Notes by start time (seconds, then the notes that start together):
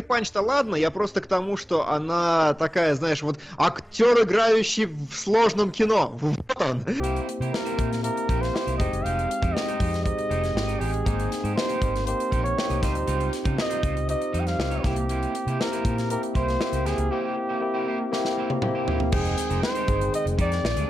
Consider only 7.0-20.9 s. Already playing: C2 A#3 C4 E4 G4
7.03 A#3 E4 G4 C5, closed hi-hat
7.16 closed hi-hat
7.28 muted clean electric guitar stroke, closed hi-hat
7.40 C3 A#3 E4 G4 C5, closed hi-hat
7.53 A#3 C4 E4 G4 A#4, snare
7.65 A#3 E4 G4 C5, closed hi-hat
7.78 A#2 A#3 E4 G4 C5, kick, closed hi-hat
7.91 muted clean electric guitar stroke, snare, closed hi-hat
8.03 A#3 C4 E4 G4 A#4, muted clean electric guitar stroke, closed hi-hat
8.16 muted clean electric guitar stroke, closed hi-hat
8.29 A#1 A#3 E4 G4 C5, kick, closed hi-hat
8.41 C5, muted clean electric guitar stroke, snare, closed hi-hat
8.54 A#3 C4 E4 G4, muted clean electric guitar stroke, snare
8.67 C2 A#3 E4 G4 C5, closed hi-hat
8.78 F1 G#3 C4 D#4 G4 C5 D#5, kick, closed hi-hat
8.93 F#1, muted clean electric guitar stroke, closed hi-hat
9.04 F1 G#3 D#4 G4 C5 F5, closed hi-hat
9.19 closed hi-hat
9.29 muted clean electric guitar stroke, closed hi-hat
9.42 F2 G#3 D#4 G4 C5, kick, closed hi-hat
9.53 G#3 C4 D#4 G4 D#5, muted clean electric guitar stroke, snare
9.68 G#3 D#4 G4 C5, closed hi-hat
9.80 F2 G#3 D#4 G4 C5, kick, open hi-hat
9.92 muted clean electric guitar stroke, snare, closed hi-hat
10.04 G#3 C4 D#4 G4 D#5, muted clean electric guitar stroke, kick, closed hi-hat
10.18 muted clean electric guitar stroke, closed hi-hat
10.29 F1 G#3 D#4 G4 C5, closed hi-hat
10.43 muted clean electric guitar stroke, snare, closed hi-hat
10.55 G#1 G#3 C4 D#4 G4, muted clean electric guitar stroke, snare
10.67 G#3 D#4 G4 D#5, closed hi-hat
10.79 A1 G#3 D#4 G4 G#4 C5, open hi-hat
10.92 muted clean electric guitar stroke, closed hi-hat
11.05 G#1 A#3 C4 D#4 G4 C5 G5, kick, closed hi-hat
11.20 closed hi-hat
11.31 muted clean electric guitar stroke, snare, closed hi-hat
11.44 G#2 A#3 D#4 G4 C5, closed hi-hat
11.56 A#3 C4 D#4 G4 C5, muted clean electric guitar stroke, snare
11.69 A#3 D#4 G4 C5, closed hi-hat
11.82 G#1 A#3 D#4 G4 C5, kick, closed hi-hat
11.95 muted clean electric guitar stroke, snare, closed hi-hat
12.06 A#3 C4 D#4 G4 C5, closed hi-hat
12.20 muted clean electric guitar stroke, closed hi-hat
12.31 A#1 A#3 D#4 G4 C5, kick, closed hi-hat
12.43 C#5, muted clean electric guitar stroke, closed hi-hat
12.57 A#3 C4 D#4 G4, muted clean electric guitar stroke, snare
12.70 C2 A#3 D#4 G4 D#5, closed hi-hat
12.82 C#2 G3 C4 D#4 F4 G4 C5, kick, snare, closed hi-hat
12.95 D2, muted clean electric guitar stroke, closed hi-hat
13.07 C#2 G3 D#4 F4 C5, closed hi-hat
13.20 closed hi-hat
13.33 muted clean electric guitar stroke, snare, closed hi-hat
13.44 C#3 G3 D#4 F4 C5, kick, closed hi-hat
13.58 C4 D#4 F4 G4 D#5, muted clean electric guitar stroke, snare
13.70 G3 D#4 F4 C5, closed hi-hat
13.83 C#2 G3 D#4 F4 C5, kick, closed hi-hat
13.95 muted clean electric guitar stroke, closed hi-hat
14.08 C4 D#4 F4 G4 D#5, muted clean electric guitar stroke, closed hi-hat
14.21 muted clean electric guitar stroke, closed hi-hat
14.33 F2 G3 D#4 F4 C5, closed hi-hat
14.40 G5
14.45 F5, muted clean electric guitar stroke, snare, closed hi-hat
14.58 C#2 C4 D#4 F4 G4, muted clean electric guitar stroke, snare
14.71 G3 D#4 F4 C#5, closed hi-hat
14.83 C2 A#3 C4 E4 G4 C5, kick, snare, closed hi-hat
14.96 muted clean electric guitar stroke, closed hi-hat
15.09 A#3 E4 G4 C5, closed hi-hat
15.23 closed hi-hat
15.35 muted clean electric guitar stroke, closed hi-hat
15.47 C3 A#3 E4 G4 C5, closed hi-hat
15.60 A#3 C4 E4 G4 A#4, muted clean electric guitar stroke, snare
15.72 A#3 E4 G4 C5, closed hi-hat
15.84 A#2 A#3 E4 G4 C5, kick, closed hi-hat
15.98 muted clean electric guitar stroke, snare, closed hi-hat
16.09 A#3 C4 E4 G4 A#4, muted clean electric guitar stroke, closed hi-hat
16.22 muted clean electric guitar stroke, closed hi-hat
16.34 C2 A#3 E4 G4 C5, kick, closed hi-hat
16.47 muted clean electric guitar stroke, snare, closed hi-hat
16.60 A#3 C4 E4 G4, muted clean electric guitar stroke, snare
16.72 C#2 A#3 E4 G4 C5, closed hi-hat
16.85 D2 A#3 E4 G4 G#4 C5, snare, closed hi-hat
16.98 C#2, muted clean electric guitar stroke, closed hi-hat
17.11 A#3 C4 E4 G4 C5
17.37 muted clean electric guitar stroke
17.49 A#3 E4 G4 C5
17.61 A#3 C4 E4 G4, muted clean electric guitar stroke
17.74 A#3 E4 G4 C5
17.87 A#3 E4 G4 C5
18.00 muted clean electric guitar stroke
18.12 A#3 C4 E4 G4, muted clean electric guitar stroke, snare
18.25 muted clean electric guitar stroke, snare
18.37 A#3 E4 G4 C5
18.50 muted clean electric guitar stroke, high tom
18.62 A#3 C4 E4 G4, muted clean electric guitar stroke, mid tom
18.75 A#3 E4 G4 C5
18.88 A#3 E4 G4 C5, floor tom
19.00 muted clean electric guitar stroke, floor tom
19.12 F1 D#3 G#3 C4 D#4 G4 G#4 C5 G5, kick, crash
19.25 closed hi-hat
19.38 muted clean electric guitar stroke, snare, closed hi-hat
19.50 F1 G#3 D#4 G4 C5, closed hi-hat
19.63 C5, muted clean electric guitar stroke, snare
19.75 G#3 D#4 G4 C5, closed hi-hat
19.88 G1 G#3 C4 D#4 G4 G#4 C5, kick, closed hi-hat
20.01 muted clean electric guitar stroke, closed hi-hat
20.13 D#5, muted clean electric guitar stroke, closed hi-hat
20.26 F1, muted clean electric guitar stroke, closed hi-hat
20.38 F2 G#3 D#4 G4 C5 D5, kick, closed hi-hat
20.52 muted clean electric guitar stroke, snare, closed hi-hat
20.63 A#1 C3 G#3 D4, muted clean electric guitar stroke, snare
20.76 D2 A#3 D4 G#4 D5, closed hi-hat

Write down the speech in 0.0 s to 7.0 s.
Панч-то ладно, я просто к тому, что она такая, знаешь, вот актер, играющий в сложном кино. Вот он.